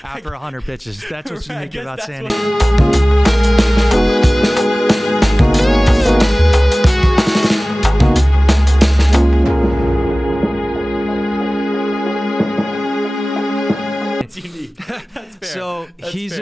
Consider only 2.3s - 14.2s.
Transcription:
Already playing: G#3 G#4
2.60 A#1, closed hi-hat, darbuka tek
2.78 G#3 A#3 C#4 F4, kick, darbuka tek, darbuka dum
2.93 C#2, closed hi-hat, darbuka tek
3.11 darbuka tek
3.25 A#1 A#4, snare, closed hi-hat, darbuka tek
3.43 closed hi-hat, darbuka tek
3.58 snare, closed hi-hat, darbuka tek
3.76 snare, darbuka tek
3.89 F1 G#3 B3, closed hi-hat, darbuka tek
3.93 D#4 F#4 B4
4.10 darbuka tek
4.23 kick, closed hi-hat, darbuka tek
4.42 snare, darbuka tek
4.57 closed hi-hat, darbuka tek
4.75 darbuka tek
4.89 snare, closed hi-hat, darbuka tek
5.22 G#1, snare, closed hi-hat, darbuka tek
5.39 A#3 B3 D#4 F#4, kick, darbuka tek, darbuka dum
5.54 closed hi-hat, darbuka tek
5.59 C#5
5.73 darbuka tek
5.86 kick, open hi-hat, darbuka tek
6.05 G#1 A#3 B3 D#4 F#4 B4, closed hi-hat, darbuka tek
6.20 B4, snare, closed hi-hat, darbuka tek
6.38 D#2
6.53 C#2, closed hi-hat, darbuka tek
6.72 closed hi-hat, darbuka tek
6.84 F#4, kick, closed hi-hat, darbuka tek
7.03 kick, darbuka tek
7.18 snare, closed hi-hat, darbuka tek
7.27 snare, closed hi-hat
7.35 snare, closed hi-hat, darbuka tek
7.43 snare, closed hi-hat
7.50 snare, closed hi-hat, darbuka tek
7.70 darbuka tek
7.83 G#1, closed hi-hat, darbuka tek
8.00 A#3 B3 D#4 F#4, kick, darbuka tek, darbuka dum
8.15 C#2, closed hi-hat, darbuka tek
8.34 darbuka tek
8.49 snare, closed hi-hat, darbuka tek
8.67 closed hi-hat, darbuka tek
8.81 snare, closed hi-hat, darbuka tek
8.99 snare, darbuka tek
9.12 G#3 A#3 C#4 F4, closed hi-hat, darbuka tek
9.33 darbuka tek
9.44 G#3 C#4 F4 G#4, closed hi-hat, impact
9.50 A#4
9.64 snare
9.78 closed hi-hat
10.10 closed hi-hat
10.42 snare, closed hi-hat
10.75 closed hi-hat
11.08 open hi-hat
11.27 closed hi-hat
11.40 closed hi-hat
11.74 closed hi-hat
11.92 closed hi-hat
12.06 closed hi-hat
12.39 snare, closed hi-hat
12.58 snare
12.72 closed hi-hat
13.04 closed hi-hat
13.36 closed hi-hat
13.69 snare, closed hi-hat
13.87 closed hi-hat
14.02 closed hi-hat

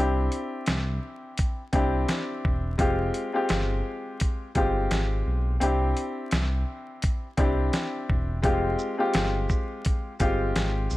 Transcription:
Already playing: C2 C4 D4 E4 G4
0.32 closed hi-hat
0.66 C2, snare, closed hi-hat
1.38 kick, closed hi-hat
1.73 C2 C4 D4 E4 G4, kick, closed hi-hat
2.08 snare, closed hi-hat
2.45 E1, kick
2.78 F1 G#3 C4 F4 G4, kick, closed hi-hat
3.14 closed hi-hat
3.33 G#3 C4 F4 G4
3.49 G1, snare, closed hi-hat
4.20 kick, closed hi-hat
4.55 G1 G#3 C4 F4 G4, kick, closed hi-hat
4.91 G#1, snare, closed hi-hat
5.27 B1
5.60 C2 C4 D4 E4 G4, closed hi-hat
5.97 closed hi-hat
6.31 C2, snare, closed hi-hat
7.02 kick, closed hi-hat
7.37 C2 C4 D4 E4 G4, kick, closed hi-hat
7.73 snare, closed hi-hat
8.10 E1, kick
8.42 F1 G#3 C4 F4 G4, kick, closed hi-hat
8.79 shaker
8.98 G#3 C4 F4 G4
9.14 G1, snare, closed hi-hat
9.49 kick, shaker
9.85 kick, closed hi-hat
10.19 G1 G#3 C4 F4 G4, kick, closed hi-hat, shaker
10.56 G#1, snare, closed hi-hat
10.90 B1, shaker

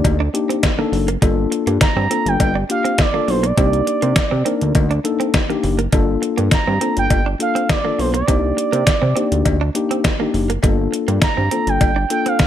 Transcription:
Already playing: A#3 D4 D#4 G4 D5
0.04 D2, kick, closed hi-hat, cowbell
0.20 D4
0.33 A#3 D4 D#4 G4, muted clean electric guitar stroke, closed hi-hat
0.49 C4, closed hi-hat
0.63 kick, snare, closed hi-hat, cowbell
0.78 A#3 D4 D#4 A4
0.92 F#1, muted clean electric guitar stroke, open hi-hat
1.08 A#3, closed hi-hat
1.22 G1 G3 A#3 D4 F4 A4, kick, closed hi-hat, cowbell
1.52 muted clean electric guitar stroke, closed hi-hat
1.67 G2 A#3, closed hi-hat
1.81 G2 A#5, muted clean electric guitar stroke, kick, snare, closed hi-hat, cowbell
1.96 G2 C4
2.10 A#3 C4 D4 F4 A4, closed hi-hat
2.26 G1 G5, closed hi-hat
2.40 G1 G5, kick, closed hi-hat, cowbell
2.55 D4
2.69 A#3 D4 F4 G4 F5, muted clean electric guitar stroke, closed hi-hat
2.84 C4, closed hi-hat
2.98 D5, kick, snare, closed hi-hat, cowbell
3.14 A#3 D4 F4 A4
3.28 B1 C5, muted clean electric guitar stroke, open hi-hat
3.43 A#3 D5, closed hi-hat
3.57 C2 A#3 C4 D4 D#4 G4, kick, closed hi-hat, cowbell
3.73 closed hi-hat
3.87 muted clean electric guitar stroke, closed hi-hat
4.02 C3 A#3, closed hi-hat
4.16 C3, muted clean electric guitar stroke, kick, snare, closed hi-hat, cowbell
4.31 C3 C4
4.45 A#3 C4 D4 D#4 A#4, closed hi-hat
4.61 D2, closed hi-hat
4.75 D2, kick, closed hi-hat, cowbell
4.91 D4, closed hi-hat
5.04 A#3 D4 D#4 A4, muted clean electric guitar stroke, closed hi-hat
5.20 C4, closed hi-hat
5.34 kick, snare, closed hi-hat, cowbell
5.50 A#3 D4 D#4 G4, closed hi-hat
5.63 F#1, muted clean electric guitar stroke, open hi-hat
5.79 A#3, closed hi-hat
5.92 G1 G3 A#3 D4 F4 A4, kick, closed hi-hat, cowbell
6.22 muted clean electric guitar stroke, closed hi-hat
6.38 G2 A#3, closed hi-hat
6.51 G2 A#5, muted clean electric guitar stroke, kick, snare, closed hi-hat, cowbell
6.67 G2 C4
6.81 A#3 C4 D4 F4 A4, closed hi-hat
6.97 G1 G5, closed hi-hat
7.10 G1 G5, kick, closed hi-hat, cowbell
7.26 D4
7.39 A#3 D4 F4 A4 F5, muted clean electric guitar stroke, closed hi-hat
7.55 C4, closed hi-hat
7.69 D5, kick, snare, closed hi-hat, cowbell
7.85 A#3 D4 F4 A4
7.99 B1 C5, muted clean electric guitar stroke, open hi-hat
8.14 A#3 D5, closed hi-hat
8.27 C2 A#3 C4 D4 D#4 G4, kick, closed hi-hat, cowbell
8.57 muted clean electric guitar stroke, closed hi-hat
8.72 C3 A#3, closed hi-hat
8.86 C3, muted clean electric guitar stroke, kick, snare, closed hi-hat, cowbell
9.02 C3 C4
9.16 A#3 C4 D4 D#4 G4, closed hi-hat
9.32 D2, closed hi-hat
9.45 D2, kick, closed hi-hat, cowbell
9.61 D4
9.75 A#3 D4 D#4 G4, muted clean electric guitar stroke, closed hi-hat
9.91 C4, closed hi-hat
10.04 kick, snare, closed hi-hat, cowbell
10.20 A#3 D4 D#4 G4
10.34 F#1, muted clean electric guitar stroke, open hi-hat
10.50 A#3, closed hi-hat
10.63 G1 G3 A#3 D4 F4 A4, kick, closed hi-hat, cowbell
10.92 muted clean electric guitar stroke, closed hi-hat
11.08 G2 A#3, closed hi-hat
11.21 G2 A#5, muted clean electric guitar stroke, kick, snare, closed hi-hat, cowbell
11.37 G2 C4
11.51 A#3 C4 D4 F4 A4, closed hi-hat
11.67 G1 G5, closed hi-hat
11.81 G1, kick, closed hi-hat, cowbell
11.96 D4
12.10 A#3 D4 F4 A4 G5, muted clean electric guitar stroke, closed hi-hat
12.26 C4 F5, closed hi-hat
12.39 kick, snare, closed hi-hat, cowbell

